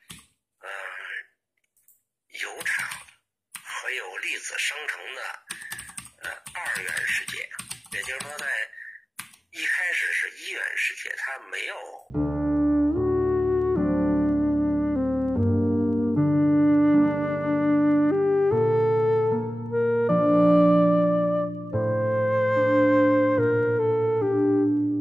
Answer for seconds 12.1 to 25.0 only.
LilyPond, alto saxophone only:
\new Staff \with { instrumentName = "Alto saxophone" } { \time 4/4 \key g \minor \tempo 4 = 75 d'4 fis'4 d'4. c'8 | bes4 d'2~ d'8 g'8 | a'4. bes'8 d''4. r8 | c''2 bes'8 a'8 g'8 r8 | }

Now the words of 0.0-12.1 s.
呃有场和有粒子生成的呃二元世界，也就是说在一开始是一元世界，它没有